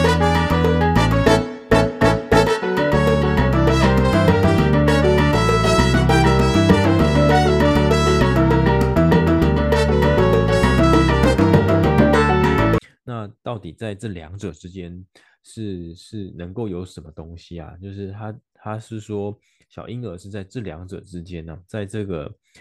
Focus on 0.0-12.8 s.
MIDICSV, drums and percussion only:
0, 0, Header, 1, 2, 480
1, 0, Start_track
1, 0, Key_signature, 2, "major"
1, 0, Tempo, 301963
1, 86, Time_signature, 4, 2, 24, 8
1, 20320, End_track
2, 0, Start_track
2, 0, Title_t, "Drums"
2, 68, Note_on_c, 9, 56, 106
2, 76, Note_on_c, 9, 68, 101
2, 85, Note_on_c, 9, 75, 72
2, 227, Note_off_c, 9, 56, 0
2, 235, Note_off_c, 9, 68, 0
2, 244, Note_off_c, 9, 75, 0
2, 328, Note_on_c, 9, 63, 38
2, 487, Note_off_c, 9, 63, 0
2, 552, Note_on_c, 9, 56, 76
2, 560, Note_on_c, 9, 68, 111
2, 570, Note_on_c, 9, 63, 60
2, 572, Note_on_c, 9, 75, 68
2, 711, Note_off_c, 9, 56, 0
2, 718, Note_off_c, 9, 68, 0
2, 729, Note_off_c, 9, 63, 0
2, 731, Note_off_c, 9, 75, 0
2, 795, Note_on_c, 9, 56, 85
2, 808, Note_on_c, 9, 68, 81
2, 812, Note_on_c, 9, 63, 40
2, 954, Note_off_c, 9, 56, 0
2, 967, Note_off_c, 9, 68, 0
2, 971, Note_off_c, 9, 63, 0
2, 1025, Note_on_c, 9, 56, 116
2, 1058, Note_on_c, 9, 63, 38
2, 1184, Note_off_c, 9, 56, 0
2, 1217, Note_off_c, 9, 63, 0
2, 1286, Note_on_c, 9, 68, 67
2, 1288, Note_on_c, 9, 63, 33
2, 1445, Note_off_c, 9, 68, 0
2, 1447, Note_off_c, 9, 63, 0
2, 1519, Note_on_c, 9, 56, 77
2, 1528, Note_on_c, 9, 63, 85
2, 1530, Note_on_c, 9, 66, 83
2, 1530, Note_on_c, 9, 68, 105
2, 1536, Note_on_c, 9, 75, 73
2, 1678, Note_off_c, 9, 56, 0
2, 1687, Note_off_c, 9, 63, 0
2, 1689, Note_off_c, 9, 66, 0
2, 1689, Note_off_c, 9, 68, 0
2, 1695, Note_off_c, 9, 75, 0
2, 1765, Note_on_c, 9, 56, 74
2, 1924, Note_off_c, 9, 56, 0
2, 2008, Note_on_c, 9, 56, 101
2, 2011, Note_on_c, 9, 63, 107
2, 2011, Note_on_c, 9, 65, 106
2, 2011, Note_on_c, 9, 75, 110
2, 2167, Note_off_c, 9, 56, 0
2, 2170, Note_off_c, 9, 63, 0
2, 2170, Note_off_c, 9, 65, 0
2, 2170, Note_off_c, 9, 75, 0
2, 2724, Note_on_c, 9, 56, 109
2, 2731, Note_on_c, 9, 75, 113
2, 2738, Note_on_c, 9, 63, 113
2, 2738, Note_on_c, 9, 65, 109
2, 2883, Note_off_c, 9, 56, 0
2, 2890, Note_off_c, 9, 75, 0
2, 2897, Note_off_c, 9, 63, 0
2, 2897, Note_off_c, 9, 65, 0
2, 3200, Note_on_c, 9, 56, 99
2, 3207, Note_on_c, 9, 75, 102
2, 3209, Note_on_c, 9, 63, 102
2, 3211, Note_on_c, 9, 65, 106
2, 3359, Note_off_c, 9, 56, 0
2, 3366, Note_off_c, 9, 75, 0
2, 3368, Note_off_c, 9, 63, 0
2, 3370, Note_off_c, 9, 65, 0
2, 3681, Note_on_c, 9, 56, 111
2, 3692, Note_on_c, 9, 63, 105
2, 3692, Note_on_c, 9, 65, 109
2, 3698, Note_on_c, 9, 75, 104
2, 3840, Note_off_c, 9, 56, 0
2, 3851, Note_off_c, 9, 63, 0
2, 3851, Note_off_c, 9, 65, 0
2, 3857, Note_off_c, 9, 75, 0
2, 3919, Note_on_c, 9, 56, 103
2, 3923, Note_on_c, 9, 68, 109
2, 3930, Note_on_c, 9, 63, 34
2, 3943, Note_on_c, 9, 75, 68
2, 4078, Note_off_c, 9, 56, 0
2, 4082, Note_off_c, 9, 68, 0
2, 4089, Note_off_c, 9, 63, 0
2, 4101, Note_off_c, 9, 75, 0
2, 4176, Note_on_c, 9, 63, 38
2, 4335, Note_off_c, 9, 63, 0
2, 4398, Note_on_c, 9, 56, 80
2, 4406, Note_on_c, 9, 68, 115
2, 4412, Note_on_c, 9, 63, 55
2, 4414, Note_on_c, 9, 75, 67
2, 4557, Note_off_c, 9, 56, 0
2, 4565, Note_off_c, 9, 68, 0
2, 4571, Note_off_c, 9, 63, 0
2, 4573, Note_off_c, 9, 75, 0
2, 4636, Note_on_c, 9, 68, 80
2, 4638, Note_on_c, 9, 56, 75
2, 4655, Note_on_c, 9, 63, 38
2, 4795, Note_off_c, 9, 68, 0
2, 4797, Note_off_c, 9, 56, 0
2, 4814, Note_off_c, 9, 63, 0
2, 4884, Note_on_c, 9, 56, 122
2, 4897, Note_on_c, 9, 63, 36
2, 5043, Note_off_c, 9, 56, 0
2, 5056, Note_off_c, 9, 63, 0
2, 5112, Note_on_c, 9, 68, 69
2, 5138, Note_on_c, 9, 63, 35
2, 5271, Note_off_c, 9, 68, 0
2, 5297, Note_off_c, 9, 63, 0
2, 5362, Note_on_c, 9, 66, 74
2, 5362, Note_on_c, 9, 68, 109
2, 5363, Note_on_c, 9, 56, 71
2, 5372, Note_on_c, 9, 75, 72
2, 5376, Note_on_c, 9, 63, 88
2, 5521, Note_off_c, 9, 56, 0
2, 5521, Note_off_c, 9, 66, 0
2, 5521, Note_off_c, 9, 68, 0
2, 5531, Note_off_c, 9, 75, 0
2, 5535, Note_off_c, 9, 63, 0
2, 5606, Note_on_c, 9, 56, 69
2, 5765, Note_off_c, 9, 56, 0
2, 5838, Note_on_c, 9, 56, 110
2, 5846, Note_on_c, 9, 68, 85
2, 5853, Note_on_c, 9, 63, 37
2, 5997, Note_off_c, 9, 56, 0
2, 6005, Note_off_c, 9, 68, 0
2, 6012, Note_off_c, 9, 63, 0
2, 6079, Note_on_c, 9, 68, 109
2, 6089, Note_on_c, 9, 63, 34
2, 6092, Note_on_c, 9, 75, 77
2, 6238, Note_off_c, 9, 68, 0
2, 6248, Note_off_c, 9, 63, 0
2, 6251, Note_off_c, 9, 75, 0
2, 6318, Note_on_c, 9, 56, 70
2, 6325, Note_on_c, 9, 63, 92
2, 6477, Note_off_c, 9, 56, 0
2, 6483, Note_off_c, 9, 63, 0
2, 6563, Note_on_c, 9, 56, 76
2, 6722, Note_off_c, 9, 56, 0
2, 6799, Note_on_c, 9, 68, 111
2, 6800, Note_on_c, 9, 63, 38
2, 6800, Note_on_c, 9, 64, 86
2, 6803, Note_on_c, 9, 56, 113
2, 6808, Note_on_c, 9, 75, 69
2, 6958, Note_off_c, 9, 68, 0
2, 6959, Note_off_c, 9, 63, 0
2, 6959, Note_off_c, 9, 64, 0
2, 6962, Note_off_c, 9, 56, 0
2, 6967, Note_off_c, 9, 75, 0
2, 7041, Note_on_c, 9, 56, 71
2, 7046, Note_on_c, 9, 63, 37
2, 7046, Note_on_c, 9, 64, 76
2, 7200, Note_off_c, 9, 56, 0
2, 7205, Note_off_c, 9, 63, 0
2, 7205, Note_off_c, 9, 64, 0
2, 7283, Note_on_c, 9, 56, 76
2, 7283, Note_on_c, 9, 63, 83
2, 7287, Note_on_c, 9, 68, 72
2, 7442, Note_off_c, 9, 56, 0
2, 7442, Note_off_c, 9, 63, 0
2, 7446, Note_off_c, 9, 68, 0
2, 7519, Note_on_c, 9, 63, 85
2, 7523, Note_on_c, 9, 68, 84
2, 7678, Note_off_c, 9, 63, 0
2, 7682, Note_off_c, 9, 68, 0
2, 7754, Note_on_c, 9, 68, 109
2, 7758, Note_on_c, 9, 56, 99
2, 7760, Note_on_c, 9, 75, 72
2, 7762, Note_on_c, 9, 63, 35
2, 7913, Note_off_c, 9, 68, 0
2, 7917, Note_off_c, 9, 56, 0
2, 7919, Note_off_c, 9, 75, 0
2, 7921, Note_off_c, 9, 63, 0
2, 8010, Note_on_c, 9, 63, 39
2, 8169, Note_off_c, 9, 63, 0
2, 8230, Note_on_c, 9, 68, 111
2, 8238, Note_on_c, 9, 56, 77
2, 8242, Note_on_c, 9, 75, 61
2, 8249, Note_on_c, 9, 63, 57
2, 8389, Note_off_c, 9, 68, 0
2, 8397, Note_off_c, 9, 56, 0
2, 8401, Note_off_c, 9, 75, 0
2, 8408, Note_off_c, 9, 63, 0
2, 8472, Note_on_c, 9, 56, 70
2, 8474, Note_on_c, 9, 68, 90
2, 8631, Note_off_c, 9, 56, 0
2, 8633, Note_off_c, 9, 68, 0
2, 8724, Note_on_c, 9, 56, 113
2, 8730, Note_on_c, 9, 63, 37
2, 8883, Note_off_c, 9, 56, 0
2, 8889, Note_off_c, 9, 63, 0
2, 8960, Note_on_c, 9, 68, 70
2, 8966, Note_on_c, 9, 63, 37
2, 9119, Note_off_c, 9, 68, 0
2, 9125, Note_off_c, 9, 63, 0
2, 9203, Note_on_c, 9, 63, 85
2, 9203, Note_on_c, 9, 68, 104
2, 9210, Note_on_c, 9, 56, 73
2, 9217, Note_on_c, 9, 75, 65
2, 9361, Note_off_c, 9, 68, 0
2, 9362, Note_off_c, 9, 63, 0
2, 9369, Note_off_c, 9, 56, 0
2, 9376, Note_off_c, 9, 75, 0
2, 9441, Note_on_c, 9, 56, 67
2, 9446, Note_on_c, 9, 63, 66
2, 9600, Note_off_c, 9, 56, 0
2, 9605, Note_off_c, 9, 63, 0
2, 9683, Note_on_c, 9, 56, 97
2, 9689, Note_on_c, 9, 63, 35
2, 9691, Note_on_c, 9, 68, 90
2, 9842, Note_off_c, 9, 56, 0
2, 9848, Note_off_c, 9, 63, 0
2, 9850, Note_off_c, 9, 68, 0
2, 9918, Note_on_c, 9, 68, 106
2, 9932, Note_on_c, 9, 75, 72
2, 9933, Note_on_c, 9, 63, 40
2, 10077, Note_off_c, 9, 68, 0
2, 10091, Note_off_c, 9, 75, 0
2, 10092, Note_off_c, 9, 63, 0
2, 10159, Note_on_c, 9, 56, 74
2, 10166, Note_on_c, 9, 63, 86
2, 10318, Note_off_c, 9, 56, 0
2, 10325, Note_off_c, 9, 63, 0
2, 10396, Note_on_c, 9, 56, 70
2, 10409, Note_on_c, 9, 63, 37
2, 10555, Note_off_c, 9, 56, 0
2, 10568, Note_off_c, 9, 63, 0
2, 10638, Note_on_c, 9, 68, 109
2, 10644, Note_on_c, 9, 56, 110
2, 10647, Note_on_c, 9, 63, 39
2, 10647, Note_on_c, 9, 64, 92
2, 10657, Note_on_c, 9, 75, 70
2, 10797, Note_off_c, 9, 68, 0
2, 10803, Note_off_c, 9, 56, 0
2, 10806, Note_off_c, 9, 63, 0
2, 10806, Note_off_c, 9, 64, 0
2, 10815, Note_off_c, 9, 75, 0
2, 10872, Note_on_c, 9, 56, 71
2, 10885, Note_on_c, 9, 65, 85
2, 10893, Note_on_c, 9, 63, 38
2, 11031, Note_off_c, 9, 56, 0
2, 11044, Note_off_c, 9, 65, 0
2, 11052, Note_off_c, 9, 63, 0
2, 11114, Note_on_c, 9, 56, 79
2, 11128, Note_on_c, 9, 66, 80
2, 11128, Note_on_c, 9, 68, 70
2, 11133, Note_on_c, 9, 63, 89
2, 11273, Note_off_c, 9, 56, 0
2, 11287, Note_off_c, 9, 66, 0
2, 11287, Note_off_c, 9, 68, 0
2, 11292, Note_off_c, 9, 63, 0
2, 11369, Note_on_c, 9, 63, 81
2, 11370, Note_on_c, 9, 66, 81
2, 11370, Note_on_c, 9, 68, 83
2, 11528, Note_off_c, 9, 63, 0
2, 11529, Note_off_c, 9, 66, 0
2, 11529, Note_off_c, 9, 68, 0
2, 11591, Note_on_c, 9, 56, 104
2, 11605, Note_on_c, 9, 63, 33
2, 11607, Note_on_c, 9, 68, 107
2, 11619, Note_on_c, 9, 75, 67
2, 11750, Note_off_c, 9, 56, 0
2, 11764, Note_off_c, 9, 63, 0
2, 11766, Note_off_c, 9, 68, 0
2, 11778, Note_off_c, 9, 75, 0
2, 11851, Note_on_c, 9, 63, 38
2, 12010, Note_off_c, 9, 63, 0
2, 12082, Note_on_c, 9, 56, 75
2, 12087, Note_on_c, 9, 68, 104
2, 12088, Note_on_c, 9, 63, 63
2, 12089, Note_on_c, 9, 75, 69
2, 12241, Note_off_c, 9, 56, 0
2, 12246, Note_off_c, 9, 68, 0
2, 12247, Note_off_c, 9, 63, 0
2, 12248, Note_off_c, 9, 75, 0
2, 12326, Note_on_c, 9, 56, 79
2, 12333, Note_on_c, 9, 63, 38
2, 12342, Note_on_c, 9, 68, 81
2, 12485, Note_off_c, 9, 56, 0
2, 12492, Note_off_c, 9, 63, 0
2, 12501, Note_off_c, 9, 68, 0
2, 12572, Note_on_c, 9, 56, 110
2, 12576, Note_on_c, 9, 63, 37
2, 12731, Note_off_c, 9, 56, 0
2, 12735, Note_off_c, 9, 63, 0
2, 12818, Note_on_c, 9, 63, 36
2, 12826, Note_on_c, 9, 68, 76
2, 12977, Note_off_c, 9, 63, 0
2, 12985, Note_off_c, 9, 68, 0
2, 13049, Note_on_c, 9, 56, 71
2, 13049, Note_on_c, 9, 63, 86
2, 13049, Note_on_c, 9, 75, 71
2, 13059, Note_on_c, 9, 68, 105
2, 13207, Note_off_c, 9, 63, 0
2, 13208, Note_off_c, 9, 56, 0
2, 13208, Note_off_c, 9, 75, 0
2, 13218, Note_off_c, 9, 68, 0
2, 13289, Note_on_c, 9, 56, 74
2, 13448, Note_off_c, 9, 56, 0
2, 13521, Note_on_c, 9, 56, 97
2, 13522, Note_on_c, 9, 63, 38
2, 13531, Note_on_c, 9, 68, 82
2, 13680, Note_off_c, 9, 56, 0
2, 13681, Note_off_c, 9, 63, 0
2, 13690, Note_off_c, 9, 68, 0
2, 13765, Note_on_c, 9, 75, 77
2, 13771, Note_on_c, 9, 68, 102
2, 13773, Note_on_c, 9, 63, 39
2, 13924, Note_off_c, 9, 75, 0
2, 13930, Note_off_c, 9, 68, 0
2, 13932, Note_off_c, 9, 63, 0
2, 14006, Note_on_c, 9, 56, 73
2, 14008, Note_on_c, 9, 63, 101
2, 14165, Note_off_c, 9, 56, 0
2, 14167, Note_off_c, 9, 63, 0
2, 14254, Note_on_c, 9, 56, 77
2, 14257, Note_on_c, 9, 63, 38
2, 14413, Note_off_c, 9, 56, 0
2, 14416, Note_off_c, 9, 63, 0
2, 14487, Note_on_c, 9, 75, 72
2, 14495, Note_on_c, 9, 68, 116
2, 14497, Note_on_c, 9, 56, 113
2, 14497, Note_on_c, 9, 63, 39
2, 14497, Note_on_c, 9, 64, 91
2, 14646, Note_off_c, 9, 75, 0
2, 14654, Note_off_c, 9, 68, 0
2, 14656, Note_off_c, 9, 56, 0
2, 14656, Note_off_c, 9, 63, 0
2, 14656, Note_off_c, 9, 64, 0
2, 14737, Note_on_c, 9, 63, 33
2, 14740, Note_on_c, 9, 56, 70
2, 14896, Note_off_c, 9, 63, 0
2, 14899, Note_off_c, 9, 56, 0
2, 14969, Note_on_c, 9, 68, 70
2, 14975, Note_on_c, 9, 63, 88
2, 14977, Note_on_c, 9, 56, 72
2, 15128, Note_off_c, 9, 68, 0
2, 15134, Note_off_c, 9, 63, 0
2, 15136, Note_off_c, 9, 56, 0
2, 15204, Note_on_c, 9, 68, 84
2, 15226, Note_on_c, 9, 63, 77
2, 15363, Note_off_c, 9, 68, 0
2, 15385, Note_off_c, 9, 63, 0
2, 15450, Note_on_c, 9, 68, 102
2, 15456, Note_on_c, 9, 56, 109
2, 15460, Note_on_c, 9, 75, 75
2, 15466, Note_on_c, 9, 63, 35
2, 15609, Note_off_c, 9, 68, 0
2, 15615, Note_off_c, 9, 56, 0
2, 15619, Note_off_c, 9, 75, 0
2, 15624, Note_off_c, 9, 63, 0
2, 15714, Note_on_c, 9, 63, 39
2, 15873, Note_off_c, 9, 63, 0
2, 15928, Note_on_c, 9, 68, 102
2, 15933, Note_on_c, 9, 56, 73
2, 15939, Note_on_c, 9, 75, 61
2, 15953, Note_on_c, 9, 63, 59
2, 16087, Note_off_c, 9, 68, 0
2, 16092, Note_off_c, 9, 56, 0
2, 16098, Note_off_c, 9, 75, 0
2, 16112, Note_off_c, 9, 63, 0
2, 16173, Note_on_c, 9, 68, 76
2, 16186, Note_on_c, 9, 56, 76
2, 16192, Note_on_c, 9, 63, 38
2, 16332, Note_off_c, 9, 68, 0
2, 16345, Note_off_c, 9, 56, 0
2, 16351, Note_off_c, 9, 63, 0
2, 16423, Note_on_c, 9, 56, 122
2, 16433, Note_on_c, 9, 63, 37
2, 16582, Note_off_c, 9, 56, 0
2, 16592, Note_off_c, 9, 63, 0
2, 16660, Note_on_c, 9, 68, 72
2, 16676, Note_on_c, 9, 63, 39
2, 16819, Note_off_c, 9, 68, 0
2, 16835, Note_off_c, 9, 63, 0
2, 16900, Note_on_c, 9, 56, 77
2, 16903, Note_on_c, 9, 75, 67
2, 16905, Note_on_c, 9, 66, 75
2, 16905, Note_on_c, 9, 68, 111
2, 16911, Note_on_c, 9, 63, 93
2, 17059, Note_off_c, 9, 56, 0
2, 17062, Note_off_c, 9, 75, 0
2, 17064, Note_off_c, 9, 66, 0
2, 17064, Note_off_c, 9, 68, 0
2, 17070, Note_off_c, 9, 63, 0
2, 17136, Note_on_c, 9, 56, 71
2, 17145, Note_on_c, 9, 63, 79
2, 17295, Note_off_c, 9, 56, 0
2, 17304, Note_off_c, 9, 63, 0
2, 17379, Note_on_c, 9, 56, 108
2, 17379, Note_on_c, 9, 60, 80
2, 17380, Note_on_c, 9, 68, 91
2, 17391, Note_on_c, 9, 63, 33
2, 17538, Note_off_c, 9, 56, 0
2, 17538, Note_off_c, 9, 60, 0
2, 17539, Note_off_c, 9, 68, 0
2, 17550, Note_off_c, 9, 63, 0
2, 17615, Note_on_c, 9, 75, 70
2, 17623, Note_on_c, 9, 68, 99
2, 17632, Note_on_c, 9, 63, 34
2, 17774, Note_off_c, 9, 75, 0
2, 17782, Note_off_c, 9, 68, 0
2, 17791, Note_off_c, 9, 63, 0
2, 17854, Note_on_c, 9, 56, 71
2, 17854, Note_on_c, 9, 60, 84
2, 17857, Note_on_c, 9, 65, 80
2, 17861, Note_on_c, 9, 63, 99
2, 18013, Note_off_c, 9, 56, 0
2, 18013, Note_off_c, 9, 60, 0
2, 18016, Note_off_c, 9, 65, 0
2, 18020, Note_off_c, 9, 63, 0
2, 18094, Note_on_c, 9, 56, 74
2, 18096, Note_on_c, 9, 65, 104
2, 18101, Note_on_c, 9, 63, 39
2, 18253, Note_off_c, 9, 56, 0
2, 18255, Note_off_c, 9, 65, 0
2, 18260, Note_off_c, 9, 63, 0
2, 18334, Note_on_c, 9, 65, 76
2, 18334, Note_on_c, 9, 68, 117
2, 18339, Note_on_c, 9, 56, 114
2, 18339, Note_on_c, 9, 61, 118
2, 18339, Note_on_c, 9, 63, 38
2, 18339, Note_on_c, 9, 64, 86
2, 18339, Note_on_c, 9, 75, 73
2, 18493, Note_off_c, 9, 65, 0
2, 18493, Note_off_c, 9, 68, 0
2, 18498, Note_off_c, 9, 56, 0
2, 18498, Note_off_c, 9, 61, 0
2, 18498, Note_off_c, 9, 63, 0
2, 18498, Note_off_c, 9, 64, 0
2, 18498, Note_off_c, 9, 75, 0
2, 18575, Note_on_c, 9, 56, 72
2, 18576, Note_on_c, 9, 66, 83
2, 18577, Note_on_c, 9, 63, 36
2, 18734, Note_off_c, 9, 56, 0
2, 18735, Note_off_c, 9, 66, 0
2, 18736, Note_off_c, 9, 63, 0
2, 18807, Note_on_c, 9, 63, 81
2, 18814, Note_on_c, 9, 56, 69
2, 18818, Note_on_c, 9, 66, 72
2, 18818, Note_on_c, 9, 68, 68
2, 18966, Note_off_c, 9, 63, 0
2, 18973, Note_off_c, 9, 56, 0
2, 18977, Note_off_c, 9, 66, 0
2, 18977, Note_off_c, 9, 68, 0
2, 19044, Note_on_c, 9, 63, 88
2, 19048, Note_on_c, 9, 66, 86
2, 19048, Note_on_c, 9, 68, 83
2, 19049, Note_on_c, 9, 61, 113
2, 19203, Note_off_c, 9, 63, 0
2, 19207, Note_off_c, 9, 66, 0
2, 19207, Note_off_c, 9, 68, 0
2, 19208, Note_off_c, 9, 61, 0
2, 19284, Note_on_c, 9, 68, 107
2, 19288, Note_on_c, 9, 63, 36
2, 19292, Note_on_c, 9, 56, 116
2, 19295, Note_on_c, 9, 75, 68
2, 19443, Note_off_c, 9, 68, 0
2, 19447, Note_off_c, 9, 63, 0
2, 19451, Note_off_c, 9, 56, 0
2, 19454, Note_off_c, 9, 75, 0
2, 19766, Note_on_c, 9, 75, 66
2, 19767, Note_on_c, 9, 68, 105
2, 19769, Note_on_c, 9, 63, 63
2, 19772, Note_on_c, 9, 56, 78
2, 19925, Note_off_c, 9, 75, 0
2, 19926, Note_off_c, 9, 68, 0
2, 19928, Note_off_c, 9, 63, 0
2, 19931, Note_off_c, 9, 56, 0
2, 19998, Note_on_c, 9, 56, 80
2, 20007, Note_on_c, 9, 68, 83
2, 20157, Note_off_c, 9, 56, 0
2, 20165, Note_off_c, 9, 68, 0
2, 20243, Note_on_c, 9, 56, 124
2, 20259, Note_on_c, 9, 63, 36
2, 20320, Note_off_c, 9, 56, 0
2, 20320, Note_off_c, 9, 63, 0
2, 20320, End_track
0, 0, End_of_file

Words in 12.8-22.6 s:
那到底在这两者之间是是能够有什么东西啊？就是他他是说小婴儿是在这两者之间呢，在这个